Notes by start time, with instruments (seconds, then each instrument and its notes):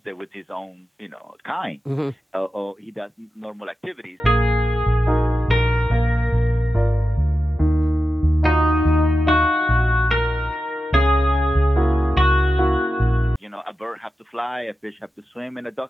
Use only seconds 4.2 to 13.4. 4.24 fingered electric bass A#1, grand piano A#3, clean electric guitar G#4
4.86 fingered electric bass A#1
5.07 grand piano D#4 F#4 A#4
5.48 fingered electric bass A#1, clean electric guitar A#4
5.90 fingered electric bass A#1, grand piano A#3
6.32 fingered electric bass A#1
6.74 fingered electric bass G#1, grand piano F4 A#4 D5
7.17 fingered electric bass D2
7.59 fingered electric bass D#2, grand piano D#3
8.23 fingered electric bass D#2
8.43 grand piano D#4 F4 F#4, clean electric guitar D#4
8.85 fingered electric bass D#2
9.27 grand piano D#4 F#4 F5, clean electric guitar F#4
9.69 fingered electric bass A#1
10.11 clean electric guitar A#4
10.93 fingered electric bass C#2, grand piano C#3, clean electric guitar G#4
11.55 fingered electric bass C#2
11.76 grand piano A#3 E4 F#4
12.17 fingered electric bass C#2, clean electric guitar F#4
12.58 grand piano A#3 E4 F#4
13.00 fingered electric bass A#1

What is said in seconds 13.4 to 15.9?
You know, a bird have to fly, a fish have to swim, and a dog